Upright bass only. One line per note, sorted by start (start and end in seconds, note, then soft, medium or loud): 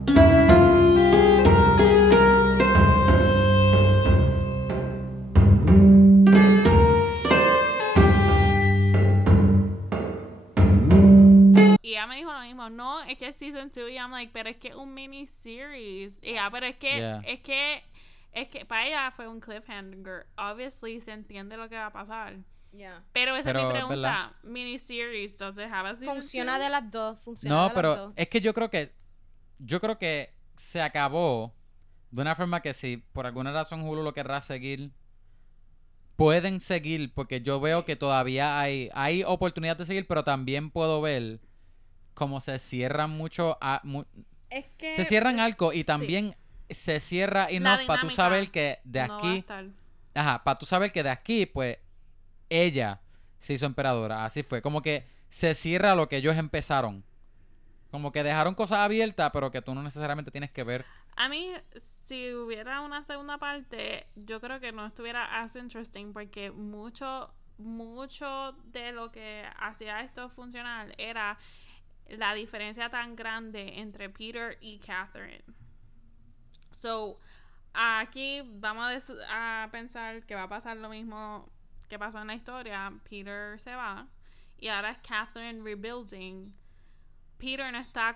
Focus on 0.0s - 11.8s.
0.16 0.45 C3 medium
0.49 1.35 C3 medium
1.45 2.61 C3 medium
2.74 2.89 C3 medium
3.08 3.95 G2 medium
4.05 5.21 C3 medium
5.35 5.68 G2 medium
5.68 6.55 G3 medium
6.66 6.95 D2 medium
7.97 8.26 G2 medium
8.29 9.16 G2 medium
9.27 9.56 G2 medium
10.57 10.90 G2 medium
10.90 11.77 G3 medium